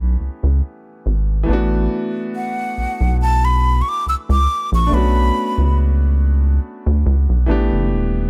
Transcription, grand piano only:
Already playing: E3 A3 B3 C#4 G4
1.43 E3 A3
1.48 B3 D4
1.53 F#4
4.87 A3 D4
4.91 B3 C#4
4.96 F#4
7.46 E3 A3 B3 D4
7.51 G4

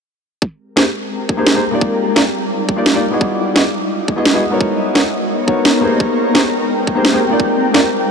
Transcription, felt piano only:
0.76 A#3 D#4 G4 G#4 C5
1.37 A#3 D#4 G4 G#4 C5
1.54 A#3 D#4 G4 G#4 C5
1.71 A#3 D#4 F4 G4 D5
2.16 A#3 D#4 F4 G4 D5
2.76 A#3 D#4 F4 G4 D5
2.94 A#3 D#4 F4 G4 D5
3.10 B3 E4 F#4 G#4 D#5
3.55 B3 E4 F#4 G#4 D#5
4.16 B3 E4 F#4 G#4 D#5
4.33 B3 E4 F#4 G#4 D#5
4.50 B3 D#4 F#4 A#4 C#5
4.94 B3 D#4 F#4 A#4 C#5
5.47 B3 D#4 F#4 A#4 C#5
5.81 A#3 D#4 G4 G#4 C5
6.34 A#3 D#4 G4 G#4 C5
6.95 A#3 D#4 G4 G#4 C5
7.12 A#3 D#4 G4 G#4 C5
7.29 A#3 D#4 F4 G4 D5
7.73 A#3 D#4 F4 G4 D5

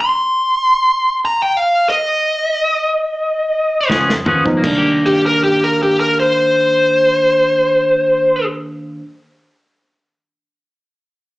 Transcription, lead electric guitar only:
0.01 C6
1.25 A#5
1.42 G5
1.57 F5
1.90 D#5
5.06 G4
5.26 A#4
5.44 G4
5.64 A#4
5.83 G4
6.00 A#4
6.20 C5

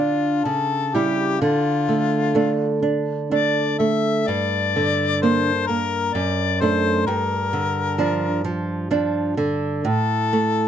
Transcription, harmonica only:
Already playing: F4
0.45 A4
0.94 G4
1.41 F4
3.30 D5
3.78 E5
4.28 D5
5.22 C5
5.67 A#4
6.14 D5
6.61 C5
7.07 A#4
9.84 A4

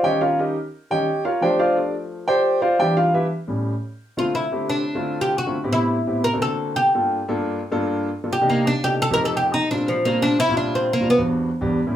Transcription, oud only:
4.19 F4
4.35 E4
4.70 D4
5.21 G4
5.38 F#4
5.73 E4
6.24 A#4
6.42 A4
6.76 G4
8.33 G4
8.49 A#3
8.67 D4
8.84 G4
9.02 A4
9.14 A#4
9.25 A4
9.37 G4
9.54 D#4
9.71 D4
9.88 F3
10.05 A#3
10.22 D4
10.40 E4
10.57 D4
10.75 C4
10.93 A#3
11.10 B3

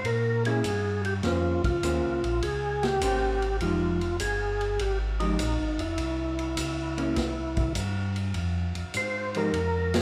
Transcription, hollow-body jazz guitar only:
0.46 A#3 C#4 E4
1.23 A#3 C#4 G#4 C5
1.83 A#3 C#4 G#4 C5
3.02 A#3 C#4 G#4 C5
3.61 F3 G#3 D#4 G4
5.20 F3 G#3 D#4 G4
6.98 A#3 C#4 E4
9.36 F3 G#3 D#4 G4

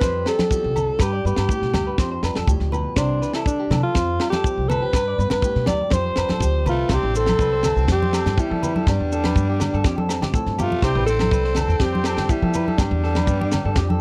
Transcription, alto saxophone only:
Already playing: B4
0.28 A4
1.02 G4
1.27 G4
2.96 D4
3.35 E4
3.46 D4
3.83 F4
4.30 G4
4.69 B4
5.31 B4
5.67 D5
5.93 C5
6.69 F4
6.94 G4
7.17 A4
7.92 G4
8.40 E4
8.88 D4
10.59 F4
10.84 G4
11.06 A4
11.81 G4
12.30 E4
12.78 D4

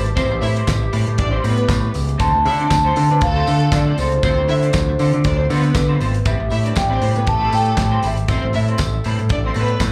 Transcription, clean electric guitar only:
0.06 muted clean electric guitar stroke
0.16 G3 C4 E4 B4
0.31 muted clean electric guitar stroke
0.43 muted clean electric guitar stroke
0.56 G3 C4 E4 C5
0.82 muted clean electric guitar stroke
0.92 G3 C4 E4 B4
1.06 muted clean electric guitar stroke
1.18 muted clean electric guitar stroke
1.31 G3 C4 E4 C5
1.42 G3 C4 E4 B4
1.57 muted clean electric guitar stroke
1.68 muted clean electric guitar stroke
1.82 muted clean electric guitar stroke
2.07 muted clean electric guitar stroke
2.18 C4 F4 A4 C5
2.33 muted clean electric guitar stroke
2.44 muted clean electric guitar stroke
2.58 C4 F4 A4 C5
2.84 C4 F4 A4 C5
2.96 C4 F4 A4 C5
3.10 muted clean electric guitar stroke
3.23 muted clean electric guitar stroke
3.36 C4 F4 A4 C5
3.48 muted clean electric guitar stroke
3.61 muted clean electric guitar stroke
3.73 muted clean electric guitar stroke
3.87 C4 F4 A4 D5
3.99 C4 F4 A4 C5
4.13 muted clean electric guitar stroke
4.24 C4 F4 A4 C5
4.37 muted clean electric guitar stroke
4.49 muted clean electric guitar stroke
4.63 C4 F4 A4 D5
4.88 muted clean electric guitar stroke
4.99 C4 F4 A4 C5
5.14 muted clean electric guitar stroke
5.25 muted clean electric guitar stroke
5.39 muted clean electric guitar stroke
5.50 C4 F4 A4 C5
5.65 muted clean electric guitar stroke
5.75 muted clean electric guitar stroke
5.88 C4 F4 A4 C5
6.00 C4 F4 A4 C5
6.14 muted clean electric guitar stroke
6.26 G3 C4 E4 B4
6.40 muted clean electric guitar stroke
6.51 muted clean electric guitar stroke
6.65 G3 C4 E4 B4
6.77 muted clean electric guitar stroke
6.90 G3 C4 E4 B4
7.01 G3 C4 E4 B4
7.15 muted clean electric guitar stroke
7.27 muted clean electric guitar stroke
7.41 G3 C4 E4 B4
7.52 muted clean electric guitar stroke
7.65 muted clean electric guitar stroke
7.91 G3 C4 E4 C5
8.02 G3 C4 E4 B4
8.16 muted clean electric guitar stroke
8.28 G3 C4 E4 B4
8.44 muted clean electric guitar stroke
8.54 muted clean electric guitar stroke
8.68 G3 C4 E4 C5
8.95 muted clean electric guitar stroke
9.04 G3 C4 E4 B4
9.20 muted clean electric guitar stroke
9.31 muted clean electric guitar stroke
9.46 G3 C4 E4 C5
9.57 G3 C4 E4 B4
9.71 muted clean electric guitar stroke
9.82 muted clean electric guitar stroke

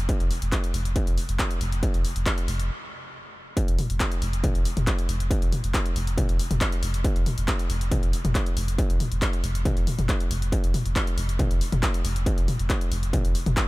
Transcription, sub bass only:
0.20 F1
0.42 F1
0.74 F1
0.85 F1
1.07 F1
1.29 F1
1.61 F1
1.72 F1
1.94 F1
2.16 F1
2.48 F1
2.59 F1
3.68 F1
3.90 F1
4.22 F1
4.33 F1
4.55 F1
4.77 F1
5.09 F1
5.20 F1
5.42 F1
5.64 F1
5.96 F1
6.07 F1
6.29 F1
6.51 F1
6.83 F1
6.94 F1
7.16 F1
7.37 F1
7.70 F1
7.81 F1
8.03 F1
8.24 F1
8.57 F1
8.68 F1
8.90 F1
9.11 F1
9.43 F1
9.55 F1
9.76 F1
9.98 F1
10.30 F1
10.42 F1
10.63 F1
10.85 F1
11.17 F1
11.29 F1
11.51 F1
11.72 F1
12.04 F1
12.16 F1
12.38 F1
12.59 F1
12.91 F1
13.03 F1
13.24 F1
13.46 F1

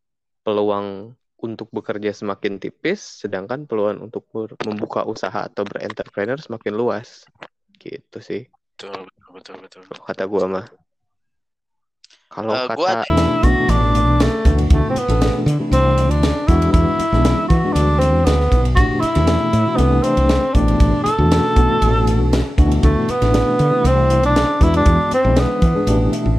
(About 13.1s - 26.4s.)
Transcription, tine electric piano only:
Already playing: B2 E3 A3 D4 A4
13.43 B2 E3 A3 D4 F#4
14.45 B2 E3 A3 D4 F#4
15.09 B2 E3 A3 D4 A4
15.59 C3 E3 A3 D4 E4
16.48 E3 G#3 B3 D4 F#4
17.11 E3 G#3 B3 D4 E4
17.63 E3 G#3 B3 D4 F#4
18.76 B2 E3 A3 D4 G4
19.16 B2 E3 A3 D4 G4
19.66 B2 E3 A3 D4 F#4
19.79 C3 E3 A3 D4 G4
20.55 B2 E3 A3 D4 G4
21.18 B2 E3 A3 D4 F#4
21.56 B2 E3 A3 D4 F#4
22.57 B2 E3 A3 D4 F#4
23.21 B2 E3 A3 D4 E4
23.70 C3 E3 A3 D4 E4
24.59 E3 G#3 B3 D4 F#4
25.24 E3 G#3 B3 D4 E4
25.74 E3 G#3 B3 D4 G#4
25.86 B2 E3 A3 D4 G4
26.12 E5

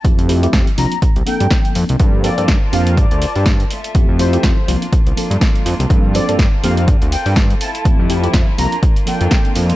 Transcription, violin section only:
2.00 F4 A#4 C5 A5
3.70 F4 A4 E5
4.68 A#3 D4
5.90 C4 A4
7.61 E4
8.58 A#3 D4 F4

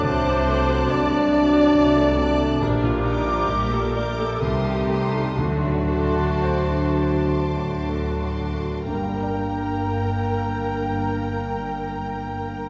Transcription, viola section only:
0.05 C5
0.89 D5
2.62 D4
2.84 F4
3.05 D#4
3.29 F4
3.49 G4
3.73 A4
3.95 A#4
4.20 A4
4.42 G4
5.39 F#4
7.56 F#4
8.85 A#4

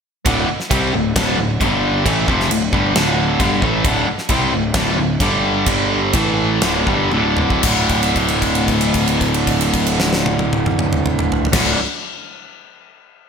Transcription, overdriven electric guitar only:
0.25 D2 A2 D3
0.48 muted overdriven electric guitar stroke
0.70 C3 G3 C4
0.94 D2 A2
1.16 D2 A2 D3
1.38 D2 A2
1.60 G2 D3 G3
2.05 A2 E3 A3
2.27 F2 C3 F3
2.50 D2 A2
2.72 G2 D3 G3
2.95 D2 A2 D3
3.40 G2 D3 G3
3.63 A2 E3 A3
3.85 D2 A2 D3
4.07 muted overdriven electric guitar stroke
4.29 C3 G3 C4
4.53 D2 A2
4.75 D2 A2 D3
4.99 D2 A2
5.21 G2 D3 G3
5.67 G2 D3 G3
6.13 A2 E3 A3
6.63 D2 A2 D3
6.87 G2 D3 G3
7.12 D2 A2 D3
7.63 D2 A2 D3
11.52 D2 A2 D3

